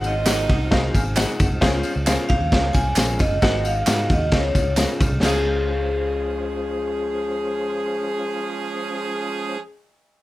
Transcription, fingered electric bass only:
0.00 0.46 G#1 loud
0.49 0.89 C2 loud
0.95 1.24 G#1 medium
1.40 1.50 F#1 loud
1.51 1.61 C2 medium
1.62 1.81 C#2 loud
1.96 2.15 C#2 loud
2.30 2.40 C2 medium
2.41 2.50 D#2 loud
2.52 2.72 C#2 loud
2.74 2.94 C2 medium
2.97 3.16 A#1 loud
3.20 3.40 F#1 loud
3.42 3.81 G#1 loud
3.87 4.07 G#2 loud
4.10 4.29 D#2 medium
4.32 4.52 C#2 loud
4.55 4.84 C#2 loud
5.00 5.10 C2 loud
5.11 5.21 C2 medium
5.22 9.61 C#2 medium

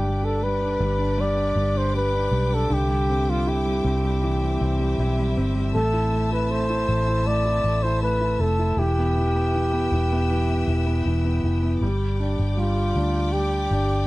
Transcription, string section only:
0.00 2.67 B4 medium
0.00 2.67 D5 soft
0.00 5.70 G5 medium
0.00 5.70 D6 medium
2.71 8.74 C4 medium
2.71 8.74 E5 medium
5.75 8.75 A5 medium
5.75 8.75 E6 medium
8.77 11.79 B4 medium
8.77 11.79 E5 medium
8.77 11.78 G5 medium
8.77 11.78 E6 medium
11.81 14.06 G4 medium
11.81 14.06 D5 medium
11.81 14.06 G5 medium
11.81 14.06 D6 medium

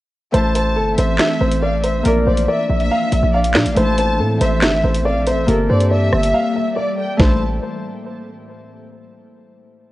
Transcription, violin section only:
0.33 0.94 A5 loud
0.98 1.59 E5 loud
1.62 1.83 F5 medium
1.84 2.04 E5 medium
2.26 2.47 D5 medium
2.48 3.30 E5 loud
3.34 3.54 D5 medium
3.55 3.76 F5 medium
3.77 4.37 A5 loud
4.41 5.01 E5 medium
5.05 5.26 F5 medium
5.27 5.47 E5 medium
5.70 5.90 D5 medium
5.91 6.73 E5 loud
6.77 6.97 D5 medium
6.99 7.19 G5 medium
7.20 7.39 A5 medium

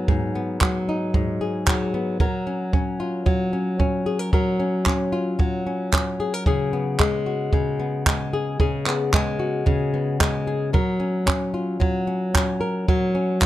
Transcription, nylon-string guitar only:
0.00 0.61 F#3 medium
0.00 0.34 B3 medium
0.00 0.88 D#4 medium
0.00 1.40 G#4 medium
0.08 1.13 G#2 medium
0.35 1.93 B3 medium
0.62 1.67 F#3 medium
0.89 2.26 D#4 medium
1.14 2.26 G#2 medium
1.41 2.20 G#4 medium
1.67 2.20 F#3 medium
1.94 2.26 B3 medium
2.20 3.26 F#3 medium
2.20 4.06 A#4 medium
2.47 2.73 C#4 soft
2.73 3.53 C#4 medium
3.00 5.11 F4 medium
3.26 4.33 F#3 medium
3.53 3.79 C#4 soft
3.79 4.59 C#4 medium
4.06 4.19 G#4 medium
4.19 4.32 A#4 soft
4.33 5.38 F#3 medium
4.33 6.20 A#4 medium
4.60 4.86 C#4 medium
4.86 5.66 C#4 medium
5.12 6.51 F4 medium
5.39 7.00 F#3 medium
5.67 5.93 C#4 medium
5.93 6.73 C#4 medium
6.20 6.34 G#4 medium
6.34 6.47 A#4 soft
6.47 7.52 C#3 medium
6.47 8.32 G#4 medium
6.73 7.78 B3 medium
7.00 8.05 G#3 medium
7.26 9.39 F#4 medium
7.53 8.59 C#3 medium
7.80 8.85 B3 medium
8.07 9.13 G#3 medium
8.33 8.59 G#4 medium
8.60 9.65 C#3 medium
8.60 10.46 G#4 medium
8.86 9.93 B3 medium
9.14 10.19 G#3 medium
9.39 11.53 F#4 medium
9.66 10.79 C#3 medium
9.94 10.79 B3 medium
10.20 10.73 G#3 medium
10.47 10.73 G#4 medium
10.73 11.80 F#3 medium
10.73 12.59 A#4 medium
11.00 11.25 C#4 soft
11.26 12.06 C#4 medium
11.54 13.45 F4 medium
11.80 12.88 F#3 medium
12.07 12.33 C#4 soft
12.34 13.14 C#4 medium
12.61 12.88 A#4 medium
12.89 13.45 F#3 medium
12.89 13.45 A#4 medium
13.15 13.40 C#4 medium
13.41 13.45 C#4 medium

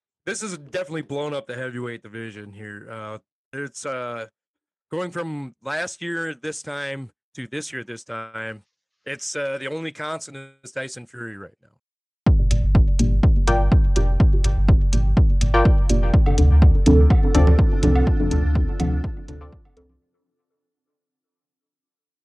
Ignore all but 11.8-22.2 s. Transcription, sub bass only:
12.51 12.61 G1 medium
12.63 12.83 G1 medium
12.99 13.19 G1 medium
13.48 13.68 G1 medium
13.96 14.16 F1 medium
14.44 14.55 G1 medium
14.57 14.77 G1 medium
14.93 15.13 G1 medium
15.41 15.61 G1 medium
15.89 16.10 F1 medium
16.38 16.48 D2 loud
16.50 16.70 D2 medium
16.86 17.07 D2 medium
17.35 17.55 D2 medium
17.83 18.03 C2 medium
18.31 18.42 D2 medium
18.44 18.64 D2 loud
18.80 19.00 D2 medium
19.28 19.49 D2 medium
19.77 19.97 C2 loud

